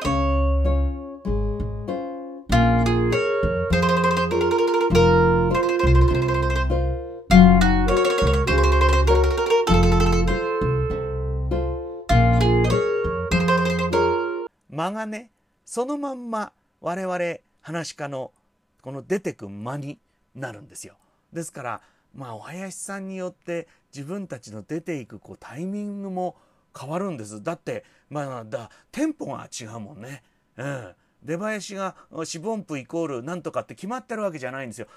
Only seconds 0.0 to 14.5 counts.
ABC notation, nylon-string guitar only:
X:1
M:4/4
L:1/8
Q:"Swing" 1/4=100
K:Db
V:1 name="Nylon-string guitar"
D,2 [DFd]2 A,2 [DFc]2 | [K:Bbm] B,2 [ABd]2 F,2 [ABd]2 | F,2 [FBc]2 C,2 [FBc]2 | G,2 [GBd]2 D,2 [GBd]2 |
F,2 [F=Ac]2 C,2 [FAc]2 | B,2 [ABd]2 F,2 [ABd]2 |]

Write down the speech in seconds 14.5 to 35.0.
間がねそのまんま我々話し家のこの出てく間になるんですよ。ですからまあお囃子さんによって自分たちの出ていくこうタイミングも変わるんですだってまあだテンポが違うもんね。うん出囃子が四分音符イコールなんとかって決まってるわけじゃないんですよ。